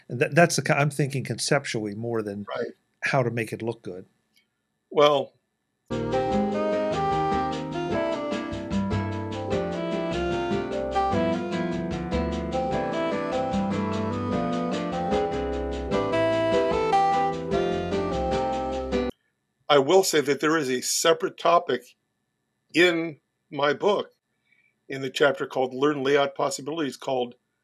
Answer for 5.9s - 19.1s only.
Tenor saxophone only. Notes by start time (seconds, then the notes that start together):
Already playing: A#3
6.13 C4
6.54 D#4
6.94 G4
7.74 F4
7.95 E4
8.14 D4
9.34 C4
9.74 E4
10.15 F4
10.95 G4
11.14 E4
11.34 F4
12.53 C4
12.93 E4
13.12 D4
13.32 C4
13.71 A3
14.11 B3
14.72 D4
14.92 C4
15.93 D4
16.12 E4
16.72 A4
16.93 G4
17.53 F4
17.92 D4
18.12 C4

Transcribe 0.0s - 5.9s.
And that, that's the I'm thinking conceptually more than Right. how to make it look good. Well,